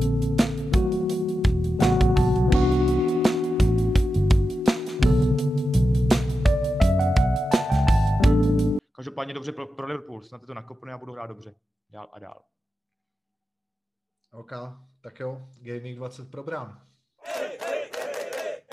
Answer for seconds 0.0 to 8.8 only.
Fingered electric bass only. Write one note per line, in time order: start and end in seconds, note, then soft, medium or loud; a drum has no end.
0.00 0.74 A#1 medium
0.74 1.02 F#1 medium
1.45 1.74 E1 medium
1.81 1.97 A1 medium
2.01 2.14 A1 medium
2.17 2.32 A#1 medium
2.37 2.50 B1 medium
2.52 2.96 C2 medium
3.60 3.88 A1 medium
3.96 muted fingered electric bass stroke soft
4.16 4.44 G1 medium
5.02 5.31 B1 medium
5.75 6.78 B1 loud
6.82 7.10 F#2 loud
7.17 7.32 B1 medium
7.72 7.85 C#2 medium
7.88 8.17 G#1 medium
8.24 8.68 A1 loud